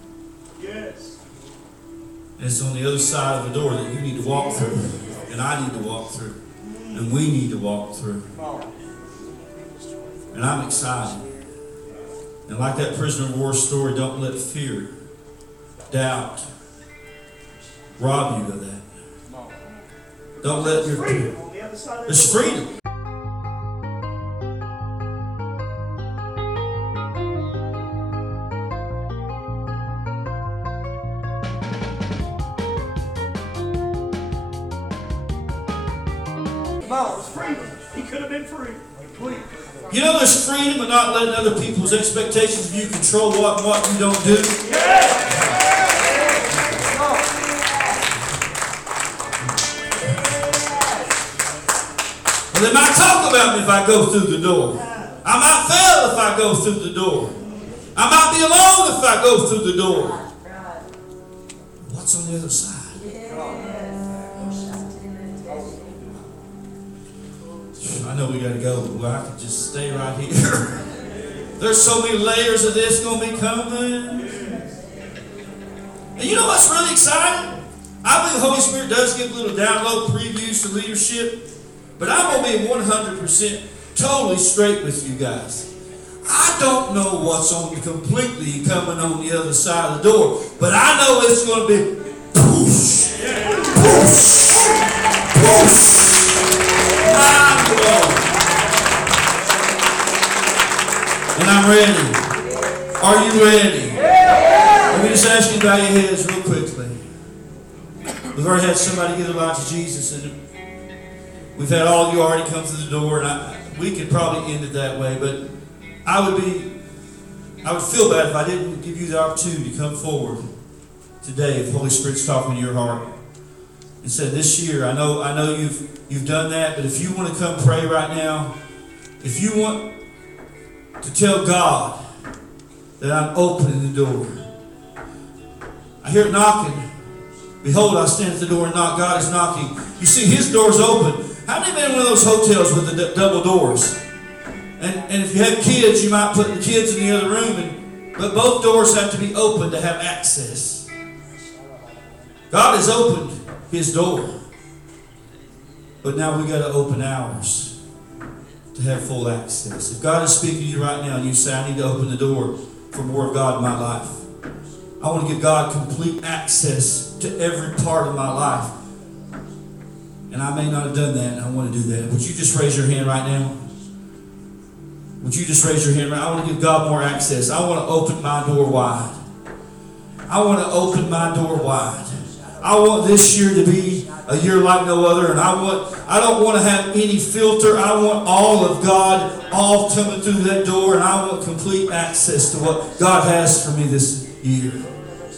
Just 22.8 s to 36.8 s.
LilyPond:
<<
  \new Staff \with { instrumentName = "Clean electric guitar" } { \time 4/4 \key aes \major \tempo 4 = 154 r1 | r1 | r4 aes'8 bes'4 aes'8 f'8 ees'8~ | ees'2~ ees'8 r4. |
r1 | r1 | r4 bes'8 c''4 bes'8 g'8 f'8~ | f'2~ f'8 r4. |
r4 aes'8 bes'8 g'8. ees'8. f'8 | }
  \new Staff \with { instrumentName = "Clean electric guitar" } { \time 4/4 \key aes \major <c' g'>8 <c' aes'>4 <c' aes'>4 <des' bes'>8 <ees' c''>4 | <c' g'>8 <c' aes'>4 <c' aes'>4 <des' bes'>8 <ees' c''>4 | <c' g'>8 <c' aes'>4 <c' aes'>4 <des' bes'>8 <ees' c''>4 | <c' g'>8 <c' aes'>4 <c' aes'>4 <des' bes'>8 <f' c''>4 |
<bes g'>8 <c' aes'>4 <c' aes'>4 <des' bes'>8 <f' c''>4 | <f' c''>8 <f' des''>4 <f' des''>4 <des' bes'>8 <des' bes'>4 | <aes f'>8 <c' aes'>4 <c' aes'>4 <des' bes'>8 <ees' c''>4 | <aes f'>8 <c' aes'>4 <c' aes'>4 <des' bes'>8 <ees' c''>4 |
<bes g'>8 <des' bes'>4 <des' bes'>4 <ees' c''>8 <g' des''>4 | }
  \new Staff \with { instrumentName = "Picked electric bass" } { \clef bass \time 4/4 \key aes \major aes,,4 aes,,8 aes,,8 aes,,8 aes,8 aes,,8 g,,8 | aes,,4 aes,,8 aes,,8 aes,,8 aes,8 aes,,8 aes,,8 | aes,,4 aes,,8 aes,,8 aes,,8 aes,8 aes,,8 g,,8 | aes,,4 aes,,8 aes,,8 aes,,8 aes,8 aes,,8 bes,,8~ |
bes,,4 bes,,8 bes,,8 bes,,8 bes,8 bes,,8 aes,,8 | bes,,4 bes,,8 bes,,8 bes,,8 bes,8 bes,,8 g,,8 | f,,4 f,,8 f,,8 f,,8 f,8 f,,8 g,,8 | f,,4 f,,8 f,,8 f,,8 f,8 f,,8 des,8 |
ees,4 ees,8 ees,8 ees,8 ees8 ees,8 des,8 | }
  \new DrumStaff \with { instrumentName = "Drums" } \drummode { \time 4/4 r4 r4 r4 r4 | r4 r4 r4 r4 | r4 r4 r4 r4 | r4 r4 r4 r4 |
r4 r4 r4 r4 | r4 r4 sn8 sn16 sn16 sn8 sn16 sn16 | <hh bd>8 <hh bd>8 <hh sn>8 <hh bd>8 <hh bd>8 hh8 <hh sn>8 hh8 | <hh bd>8 <hh bd>8 <hh sn>8 <hh bd>8 hh8 hh8 <hh sn>8 <hh bd>8 |
<hh bd>8 <hh bd>8 <hh sn>8 <hh bd>8 <hh bd>8 hh8 <hh sn>8 hh8 | }
>>